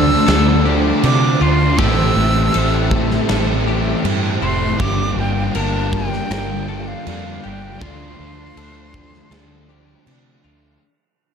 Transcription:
Already playing: fingered electric bass D2, distorted electric guitar D3 A3 D4, overdriven electric guitar D3 A3 D4 F4, string machine F3 C5 D5 A5, clean electric guitar A4, flute E6
0.27 fingered electric bass D2, overdriven electric guitar D3 A3 D4 F4, clean electric guitar A4, snare, crash
0.65 distorted electric guitar A3 D4, clean electric guitar G4
1.02 fingered electric bass C3, distorted electric guitar D3 A3 D4, overdriven electric guitar D3 A3 D4 F4, flute D6, crash
1.41 fingered electric bass D2, overdriven electric guitar A3 D4 F4, clean electric guitar F4, flute C6
1.77 fingered electric bass A1, overdriven electric guitar A2 E3, distorted electric guitar A2 E3 A3, string machine G4 E5, clean electric guitar G4, flute E6, kick, crash
1.81 overdriven electric guitar A2 A3 C4 E4
2.16 fingered electric bass A1, distorted electric guitar E3 A3, overdriven electric guitar C4 E4
2.20 overdriven electric guitar A3
2.53 fingered electric bass A1, distorted electric guitar A2 E3 A3, clean electric guitar A4, crash
2.91 distorted electric guitar E3 A3, kick
3.11 snare
3.29 fingered electric bass A1, overdriven electric guitar A2 E3 A3 C4, clean electric guitar A4, snare, crash
3.33 overdriven electric guitar E4
3.66 distorted electric guitar E3 A3, clean electric guitar G4
4.04 fingered electric bass G2, distorted electric guitar A2 E3 A3, overdriven electric guitar E3 A3 C4, crash
4.08 overdriven electric guitar E4
4.42 fingered electric bass F1, overdriven electric guitar A3 C4 E4, clean electric guitar E4, flute C6
4.79 fingered electric bass G1, distorted electric guitar G2 D3 G3, overdriven electric guitar G2 D3 G3, string machine A#3 F4 D5 G5, clean electric guitar G4, flute D6, kick, crash
4.83 overdriven electric guitar A#3 D4
5.16 fingered electric bass G1, distorted electric guitar D3 G3, overdriven electric guitar D4, flute G5
5.21 overdriven electric guitar G3 A#3
5.54 fingered electric bass G1, distorted electric guitar G2 D3 G3, clean electric guitar A#4, flute A5, crash
5.92 distorted electric guitar D3 G3, flute G5, kick
6.13 snare
6.31 fingered electric bass G1, overdriven electric guitar G2 D3 G3 A#3 D4, clean electric guitar A#4, snare, crash
6.68 distorted electric guitar D3 G3, clean electric guitar A4
6.88 flute F5
7.06 fingered electric bass F2, distorted electric guitar G2 D3 G3, overdriven electric guitar D3 G3 A#3 D4, crash
7.44 fingered electric bass G1, overdriven electric guitar G3 A#3 D4, clean electric guitar G4, flute G5
7.81 fingered electric bass D2, overdriven electric guitar D3 F3 A3 D4, distorted electric guitar D3 A3 D4, clean electric guitar F4, string machine C5 A5, flute C6, kick, crash
8.19 fingered electric bass D2, overdriven electric guitar F3 A3 D4, distorted electric guitar A3 D4
8.56 fingered electric bass D2, distorted electric guitar D3 A3 D4, clean electric guitar A4, crash
8.93 distorted electric guitar A3 D4, kick
9.14 snare
9.31 fingered electric bass D2, overdriven electric guitar D3 F3 A3 D4, clean electric guitar A4, snare, crash
9.68 distorted electric guitar A3 D4, clean electric guitar G4
10.06 fingered electric bass C3, distorted electric guitar D3 A3 D4, overdriven electric guitar D3 F3 A3 D4, crash
10.44 fingered electric bass D2, overdriven electric guitar F3 A3 D4, clean electric guitar F4

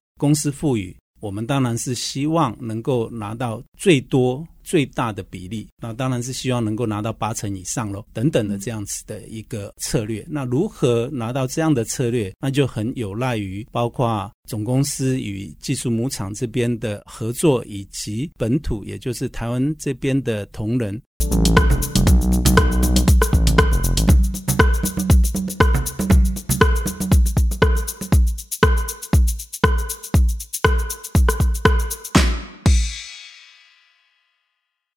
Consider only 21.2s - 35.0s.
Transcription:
21.20 muted conga, shaker
21.31 analog synth bass A1, high conga, shaker
21.45 closed hi-hat, muted conga, shaker
21.57 kick, cross-stick, closed hi-hat, shaker
21.70 analog synth bass F1, muted conga, low conga, shaker
21.83 shaker
21.95 analog synth bass F1, closed hi-hat, muted conga, high conga, shaker
22.07 analog synth bass B1, kick, closed hi-hat, high conga, low conga, shaker
22.21 shaker
22.32 muted conga, shaker
22.45 analog synth bass B1, closed hi-hat, high conga, low conga, shaker
22.57 kick, cross-stick, closed hi-hat, shaker
22.72 shaker
22.83 muted conga, high conga, shaker
22.96 closed hi-hat, high conga, shaker
23.08 kick, closed hi-hat, shaker
23.21 cross-stick, muted conga, shaker
23.33 analog synth bass A1, kick, shaker
23.47 closed hi-hat, muted conga, low conga, shaker
23.58 kick, cross-stick, closed hi-hat, shaker
23.71 analog synth bass F1, muted conga, shaker
23.84 analog synth bass F1, shaker
23.97 analog synth bass A1, closed hi-hat, muted conga, shaker
24.08 kick, high conga, low conga, shaker
24.24 shaker
24.34 muted conga, shaker
24.48 high conga, low conga, shaker
24.59 kick, cross-stick, muted conga, shaker
24.74 shaker
24.83 muted conga, high conga, shaker
24.97 high conga, shaker
25.10 kick, shaker
25.24 muted conga, shaker
25.35 high conga, shaker
25.48 muted conga, shaker
25.60 kick, cross-stick, shaker
25.73 muted conga, low conga, shaker
25.86 shaker
25.99 muted conga, high conga, shaker
26.10 kick, high conga, low conga, shaker
26.25 shaker
26.36 muted conga, shaker
26.49 high conga, low conga, shaker
26.61 kick, cross-stick, shaker
26.76 shaker
26.86 muted conga, high conga, shaker
27.00 high conga, shaker
27.12 kick, shaker
27.26 muted conga, shaker
27.37 kick, shaker
27.51 muted conga, shaker
27.62 kick, cross-stick, shaker
27.75 muted conga, shaker
27.88 shaker
28.01 muted conga, shaker
28.12 kick, shaker
28.27 shaker
28.38 shaker
28.52 shaker
28.63 kick, cross-stick, shaker
28.77 shaker
28.89 shaker
29.02 shaker
29.13 kick, shaker
29.28 shaker
29.39 shaker
29.53 shaker
29.64 kick, cross-stick, shaker
29.78 shaker
29.90 shaker
30.03 shaker
30.14 kick, shaker
30.29 shaker
30.40 shaker
30.54 shaker
30.64 kick, cross-stick, shaker
30.79 shaker
30.90 shaker
31.04 shaker
31.15 kick, shaker
31.29 cross-stick, shaker
31.40 kick, shaker
31.55 shaker
31.65 kick, cross-stick, shaker
31.79 shaker
31.91 shaker
32.05 shaker
32.15 kick, snare
32.66 kick, crash

